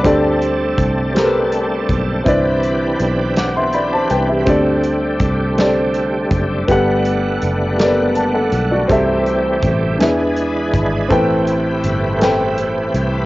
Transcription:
<<
  \new Staff \with { instrumentName = "Upright piano" } { \time 6/8 \key d \mixolydian \tempo 4. = 54 << { b''16 r2 r8. | r4. <fis'' d'''>16 <e'' c'''>16 <d'' b''>16 <c'' a''>16 <b' g''>16 <g' e''>16~ | <g' e''>16 r2 r8. | r2 a''16 <a' fis''>8 <fis' d''>16~ |
<fis' d''>16 r2 r8. | r2. | } \\ { <c' g' a' d''>4 r8 <c' g' a' bes' b'>4 r8 | <c' e' b' d''>4 r2 | <c' g' a' d''>4 r8 <c' g' a' d''>4 r8 | <b g' a' fis''>4 r8 <bes b g' a' d''>4 r8 |
<c' g' a' e''>4 r8 <d' gis' b' e''>4 r8 | <c' a' b' g''>4 r8 <c' a' b' g''>4 r8 | } >> }
  \new Staff \with { instrumentName = "Upright piano" } { \clef bass \time 6/8 \key d \mixolydian d4. r4. | d4. r4. | d4. r4. | g4. r4. |
c4. e4. | a,4. r4. | }
  \new Staff \with { instrumentName = "Tonewheel organ" } { \time 6/8 \key d \mixolydian << { a'2. | g'2.~ | g'2. | <b fis''>2. |
<c' g'>4. <d' gis'>4. | <c' g'>2. | } \\ { <c' d'>2.~ | <c' d'>2. | a2.~ | a2.~ |
a4. b'4.~ | b'2. | } >> }
  \new Staff \with { instrumentName = "Tonewheel organ" } { \clef bass \time 6/8 \key d \mixolydian << { a2. | b'2. | g2. | g2.~ |
g4. gis4. | a2. | } \\ { g2. | e2. | d2.~ | d2. |
e2.~ | e2. | } >> }
  \new Staff \with { instrumentName = "Fingered electric bass" } { \clef bass \time 6/8 \key d \mixolydian d,4 c,4. b,,8 | c,4 b,,4. c,8 | d,4 c,4. fis,,8 | g,,4 fis,,4. b,,8 |
c,4 a,,8 e,4 gis,,8 | a,,4 g,,4. c,8 | }
  \new DrumStaff \with { instrumentName = "Drums" } \drummode { \time 6/8 <hh bd>8 hh8 <hh bd>8 <hh sn>8 hh8 <hh bd>8 | <hh bd>8 hh8 hh8 <hh sn>8 hh8 hh8 | <hh bd>8 hh8 <hh bd>8 <hh sn>8 hh8 <hh bd>8 | <hh bd>8 hh8 hh8 <hh sn>8 hh8 hh8 |
<hh bd>8 hh8 <hh bd>8 <hh sn>8 hh8 <hh bd>8 | <hh bd>8 hh8 hh8 <hh sn>8 hh8 hh8 | }
>>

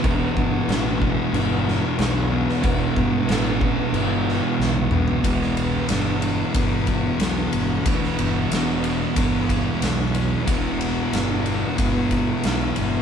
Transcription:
<<
  \new Staff \with { instrumentName = "Tonewheel organ" } { \time 4/4 \key e \minor \tempo 4 = 92 <e b fis'>1~ | <e b fis'>1 | <e b fis'>1~ | <e b fis'>1~ |
<e b fis'>1 | }
  \new Staff \with { instrumentName = "Distorted electric guitar" } { \clef bass \time 4/4 \key e \minor <e, b, e>2.~ <e, b, e>8 <e, b, e>8 | <e, b, e>2.~ <e, b, e>8 <e, b, e>8 | <e, b, e>2 <e, b, e>2 | <e, b, e>2 <e, b, e>2 |
<e, b, e>2 <e, b, e>2 | }
  \new Staff \with { instrumentName = "Distorted electric guitar" } { \clef bass \time 4/4 \key e \minor <e, b, e>1 | <e, b, e>1 | <e, b, e>1 | <e, b, e>1 |
<e, b, e>1 | }
  \new Staff \with { instrumentName = "Fingered electric bass" } { \clef bass \time 4/4 \key e \minor e,,8 g,,8 a,,4 g,,4 b,,4 | e,,8 g,,8 a,,4 g,,4 b,,4 | e,,4 g,,4 g,,4 b,,8 g,,8 | d,8 g,,8 e,,4 g,,4 b,,4 |
e,,4 g,,4 g,,4 b,,8 g,,8 | }
  \new DrumStaff \with { instrumentName = "Drums" } \drummode { \time 4/4 <cymc bd>8 bd8 <cymc sn>8 bd8 cymc8 sn8 <cymc sn>8. sn16 | <cymc bd>8 bd8 <cymc sn>8 bd8 cymc8 sn8 sn16 tommh16 toml16 tomfh16 | <bd cymr>16 sn16 cymr8 <cymr sn>8 cymr8 <bd cymr>8 <bd cymr>8 <cymr sn>8 cymr8 | <bd cymr>16 sn16 cymr8 <cymr sn>8 cymr8 <bd cymr>8 <bd cymr>8 <cymr sn>8 cymr8 |
<bd cymr>8 cymr8 <cymr sn>8 cymr8 <bd cymr>8 <bd cymr>8 <cymr sn>8 cymr8 | }
>>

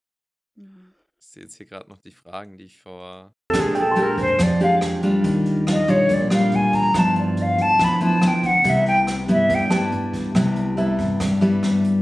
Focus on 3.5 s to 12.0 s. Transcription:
<<
  \new Staff \with { instrumentName = "Grand piano" } { \time 4/4 \key c \major \tempo 4 = 141 r8 g''16 c'''2. r16 | r1 | r1 | r2 r8 a''4.~ |
a''4 e''2. | }
  \new Staff \with { instrumentName = "Flute" } { \time 4/4 \key c \major aes'8 a'8 bes'8 c''8 d''8 f''8 r4 | r4 ees''8 des''8 d''8 f''8 aes''8 bes''8 | a''8 d''8 f''8 a''8 b''8 a''8 g''8 fis''8 | e''8 g''8 r8 e''8 g''8 r4. |
r1 | }
  \new Staff \with { instrumentName = "Nylon-string guitar" } { \time 4/4 \key c \major << { <aes d' g'>8 r8 <aes d' g'>4 r8 <aes d' g'>4 <g d' f'>8~ | <g d' f'>4 <g d' f'>8 <g d' f'>4 <g d' f'>4. | <f b e'>2 <f b e'>8 <f b e'>8 <f b e'>8 r8 | <g b e'>4. <g b e'>4 <g b e'>4. |
<g b e'>4 <g b e'>4 r8 <g b e'>4. | } \\ { bes,2 f2 | ees2 bes,2 | g,2 d2 | c2 g,2 |
c2 g,2 | } >> }
  \new Staff \with { instrumentName = "Upright bass" } { \clef bass \time 4/4 \key c \major bes,,4. f,8 f,4 f,4 | ees,4. bes,,8 bes,,4 d,4 | g,4. d,8 d,4 d,4 | c,4. g,8 g,4 g,4 |
c,4. g,8 g,4 g,4 | }
  \new DrumStaff \with { instrumentName = "Drums" } \drummode { \time 4/4 <hh bd ss>8 hh8 hh8 <hh bd>8 <hh bd ss>8 hh8 <hh ss>8 hh8 | <hh bd>8 hh8 <hh ss>8 hh8 <hh bd>8 <hh ss>8 hh8 <hh bd>8 | <hh bd ss>8 hh8 hh8 hh8 <hh bd ss>8 hh8 <hh ss>8 <hh bd>8 | <hh bd>8 hh8 <hh ss>8 hh8 <hh bd>8 <hh ss>8 hh8 <hh bd>8 |
<hh bd ss>8 hh8 hh8 <hh bd>8 <hh bd ss>8 hh8 <hh ss>8 hh8 | }
>>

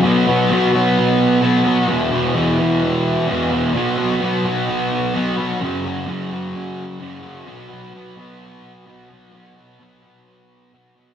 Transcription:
\new Staff \with { instrumentName = "Distorted electric guitar" } { \clef bass \time 4/4 \key fis \mixolydian \tempo 4 = 129 <b, fis b>8 <fis b>8 <b, fis b>8 <fis b>4. <b, fis b>8 <fis b>8 | <e, b, e>8 <b, e>8 <e, b, e>8 <b, e>4. <e, b, e>8 <b, e>8 | <b, fis b>8 <fis b>8 <b, fis b>8 <fis b>4. <b, fis b>8 <fis b>8 | <fis, cis fis>8 <cis fis>8 <fis, cis fis>8 <cis fis>4. <fis, cis fis>8 <cis fis>8 |
<b, fis b>8 <fis b>8 <b, fis b>8 <fis b>4. <b, fis b>8 <fis b>8 | <b, fis b>8 <fis b>8 <b, fis b>8 <fis b>4. <b, fis b>8 <fis b>8 | }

